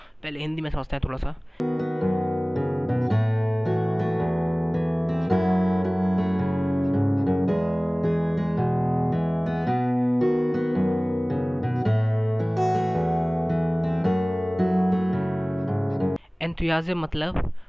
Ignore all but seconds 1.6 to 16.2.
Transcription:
Already playing: D#3 B3 F#4
1.79 B3
2.01 F#2
2.56 C#3
2.89 B2
3.10 A2 A3
3.65 E3 F#4
3.99 A3
4.19 E2
4.74 E3
5.09 C4
5.30 F#2 F#3 A3 C#4 E4
5.84 F#3 E4
6.18 A3
6.39 C#3
6.93 G#2
7.27 F#2
7.48 E2 G#3
8.03 E3 G#4
8.37 G#3
8.57 B2
9.12 E3
9.46 B3
9.67 B2 B3
10.21 D#3 F#4
10.54 B3
10.75 F#2
11.30 C#3
11.63 B2
11.85 A2 A3
12.39 E3 E4
12.56 F#4
12.74 A3
12.95 E2
13.49 E3
13.83 C4
14.04 F#2 A3
14.58 F#3 E4
14.92 A3
15.13 C#3
15.68 G#2
16.00 F#2

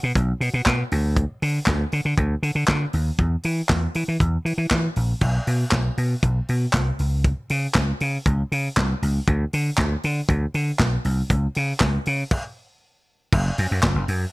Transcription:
0.03 B2
0.15 B1, kick, closed hi-hat
0.41 B2, open hi-hat
0.54 B2
0.66 B2, kick, snare, clap, closed hi-hat
0.91 D2, open hi-hat
1.17 kick, closed hi-hat
1.42 D3, open hi-hat
1.66 D2, kick, snare, clap, closed hi-hat
1.92 D3, open hi-hat
2.05 D3
2.18 D2, kick, closed hi-hat
2.43 D3, open hi-hat
2.55 D3
2.68 D3, kick, snare, clap, closed hi-hat
2.93 D#2, open hi-hat
3.18 E2, kick, closed hi-hat
3.43 E3, open hi-hat
3.69 E2, kick, snare, clap, closed hi-hat
3.94 E3, open hi-hat
4.08 E3
4.20 E2, kick, closed hi-hat
4.45 E3, open hi-hat
4.58 E3
4.71 E3, kick, snare, clap, closed hi-hat
4.96 A#1, open hi-hat
5.21 B1, kick, crash
5.47 B2, open hi-hat
5.71 B1, kick, snare, clap, closed hi-hat
5.97 B2, open hi-hat
6.23 B1, kick, closed hi-hat
6.48 B2, open hi-hat
6.73 C2, kick, snare, clap, closed hi-hat
6.99 C#2, open hi-hat
7.24 kick, closed hi-hat
7.49 C#3, open hi-hat
7.75 C#2, kick, snare, clap, closed hi-hat
8.00 C#3, open hi-hat
8.26 C#2, kick, closed hi-hat
8.52 C#3, open hi-hat
8.77 C2, kick, snare, clap, closed hi-hat
9.02 C#2, open hi-hat
9.28 D2, kick, closed hi-hat
9.53 D3, open hi-hat
9.78 D2, kick, snare, clap, closed hi-hat
10.03 D3, open hi-hat
10.29 D2, kick, closed hi-hat
10.54 D3, open hi-hat
10.79 B1, kick, snare, clap, closed hi-hat
11.05 C2, open hi-hat
11.30 C#2, kick, closed hi-hat
11.55 C#3, open hi-hat
11.80 C#2, kick, snare, clap, closed hi-hat
12.06 C#3, open hi-hat
12.31 kick, crash
13.32 F#1, kick, crash
13.58 F#2, open hi-hat
13.71 F#2
13.83 F#1, kick, snare, clap, closed hi-hat
13.95 F#1
14.08 F#2, open hi-hat

